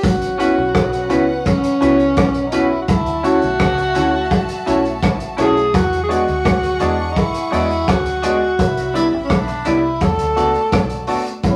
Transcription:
0.03 fingered electric bass A1, violin section C#4 B4 F#5, tenor saxophone F#4, kick, closed hi-hat
0.22 closed hi-hat
0.38 grand piano B3 C#4 E4 F#4, clean electric guitar C#4 F#4 B4, tenor saxophone F#4, closed hi-hat
0.58 fingered electric bass B1
0.75 fingered electric bass B1, kick, cross-stick, closed hi-hat
0.93 closed hi-hat
1.09 fingered electric bass C#2, grand piano B3 C#4 E4 F#4, tenor saxophone B3, clean electric guitar C#4 F#4 B4, closed hi-hat
1.46 tenor saxophone C#4, kick, closed hi-hat
1.64 closed hi-hat
1.81 fingered electric bass C#2, grand piano B3 C#4 E4 F#4, clean electric guitar C#4 F#4 B4, closed hi-hat
1.99 closed hi-hat
2.17 fingered electric bass B1, kick, cross-stick, closed hi-hat
2.34 closed hi-hat
2.47 tenor saxophone D#4
2.52 grand piano B3 C#4 E4 F#4, clean electric guitar C#4 F#4 B4, tenor saxophone E4, closed hi-hat
2.82 tenor saxophone F#4
2.88 fingered electric bass D2, tenor saxophone E4, violin section F#4 E5 A5, kick, closed hi-hat
3.06 closed hi-hat
3.23 grand piano A3 C#4 E4 F#4, clean electric guitar E4 F#4 C#5, tenor saxophone F#4, closed hi-hat
3.42 fingered electric bass B1, closed hi-hat
3.60 fingered electric bass C#2, kick, cross-stick, closed hi-hat
3.77 muted clean electric guitar stroke, closed hi-hat
3.95 fingered electric bass D2, grand piano A3 C#4 E4 F#4, clean electric guitar E4 F#4 C#5, closed hi-hat
4.31 kick, closed hi-hat
4.49 closed hi-hat
4.66 fingered electric bass B1, grand piano A3 C#4 E4 F#4, clean electric guitar E4 F#4 C#5, closed hi-hat
4.85 closed hi-hat
5.03 fingered electric bass A1, kick, cross-stick, closed hi-hat
5.20 closed hi-hat
5.37 fingered electric bass B1, grand piano A3 C#4 E4 F#4, clean electric guitar E4 F#4 C#5, tenor saxophone G#4, cross-stick, closed hi-hat
5.57 closed hi-hat
5.74 fingered electric bass E2, tenor saxophone F#4, violin section G#4 F#5 C#6, kick, closed hi-hat
5.93 closed hi-hat
6.04 tenor saxophone G#4
6.09 grand piano G#3 B3 D4 F#4, clean electric guitar F#4 G#4 D5, tenor saxophone F#4, closed hi-hat
6.28 fingered electric bass D2, closed hi-hat
6.45 fingered electric bass D2, kick, cross-stick, closed hi-hat
6.63 closed hi-hat
6.80 fingered electric bass E2, grand piano G#3 B3 D4 F#4, tenor saxophone D4, clean electric guitar F#4 G#4 D5, closed hi-hat
7.11 tenor saxophone D#4
7.16 tenor saxophone E4, kick, closed hi-hat
7.34 closed hi-hat
7.51 fingered electric bass E2, grand piano G#3 B3 D4 F#4, tenor saxophone E4, clean electric guitar F#4 G#4 D5, closed hi-hat
7.71 closed hi-hat
7.88 fingered electric bass D2, tenor saxophone F#4, kick, cross-stick, closed hi-hat
8.06 closed hi-hat
8.23 grand piano G#3 B3 D4 F#4, clean electric guitar F#4 G#4 D5, tenor saxophone F#4, closed hi-hat
8.59 fingered electric bass C2, violin section E4 E5 B5, kick, closed hi-hat
8.77 closed hi-hat
8.94 grand piano G3 B3 D4 E4, clean electric guitar E4 B4 D5, tenor saxophone E4, closed hi-hat
9.14 fingered electric bass A1
9.24 tenor saxophone C#4
9.30 fingered electric bass B1, tenor saxophone D4, kick, cross-stick, closed hi-hat
9.48 muted clean electric guitar stroke, closed hi-hat
9.65 fingered electric bass C2, grand piano G3 B3 D4 E4, clean electric guitar E4 B4 D5, tenor saxophone E4, closed hi-hat
10.01 fingered electric bass E2, violin section F#4 D5 A5, tenor saxophone A4, kick, closed hi-hat
10.19 fingered electric bass D2, closed hi-hat
10.36 fingered electric bass C#2, grand piano A3 B3 D4 F#4, clean electric guitar F#4 A4 D5, closed hi-hat
10.54 closed hi-hat
10.72 fingered electric bass B1, kick, cross-stick, closed hi-hat
10.90 closed hi-hat
11.07 grand piano A3 B3 D4 F#4, clean electric guitar F#4 A4 D5, open hi-hat
11.26 closed hi-hat
11.43 fingered electric bass A1, saxophone section B3 C#4 E4, kick, closed hi-hat

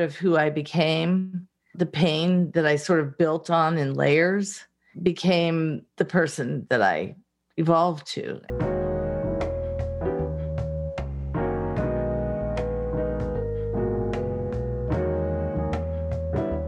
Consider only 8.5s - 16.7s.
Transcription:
Already playing: upright piano A#2 B2 G#3 F#4, vibraphone B4
8.59 fingered electric bass E1, upright piano D#3 G#3 A#3, vibraphone C#5, cajon bass
8.64 upright piano F#4
8.84 cajon slap
9.00 cajon slap
9.23 fingered electric bass F#1, upright piano D#3 G#3 A#3 E4
9.40 fingered electric bass E1, cajon slap
9.65 cajon slap
9.79 cajon bass
10.01 upright piano E3 B3 D4
10.05 upright piano G4
10.19 fingered electric bass D#2, cajon slap
10.41 cajon slap
10.58 cajon bass
10.98 fingered electric bass C#2, cajon slap
11.19 cajon slap
11.34 fingered electric bass F#1, upright piano D#3 A#3 C#4, cajon slap
11.39 upright piano F#4
11.63 cajon slap
11.76 fingered electric bass B1, upright piano D3 G#3 B3, vibraphone D#5, cajon bass
11.80 upright piano D#3 F#4
12.01 cajon slap
12.17 cajon slap
12.41 fingered electric bass A#1
12.56 vibraphone B4, cajon slap
12.81 cajon slap
12.93 upright piano D#3 G#3 B3
12.97 upright piano D#4, cajon slap
13.20 cajon bass
13.35 fingered electric bass G#1, vibraphone A#4, cajon slap
13.58 cajon slap
13.72 upright piano A#2 B2 G#3, cajon slap
13.77 upright piano F#4
14.14 fingered electric bass F#1, vibraphone B4, cajon slap
14.35 cajon slap
14.53 fingered electric bass B1, cajon bass
14.78 cajon slap
14.88 upright piano D#3 G#3, vibraphone D#5
14.92 fingered electric bass E2, upright piano A#3 F#4, vibraphone C#5, cajon bass
15.16 cajon slap
15.33 cajon slap
15.54 fingered electric bass D#2, upright piano D#3 G#3 A#3, cajon slap
15.58 upright piano G#4
15.72 fingered electric bass E2, cajon slap
15.97 cajon slap
16.11 cajon bass
16.33 upright piano D3 G3 B3, cajon bass
16.37 upright piano E4
16.51 fingered electric bass D#2, cajon slap

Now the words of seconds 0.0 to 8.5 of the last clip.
of who I became. The pain that I sort of built on in layers became the person that I evolved to.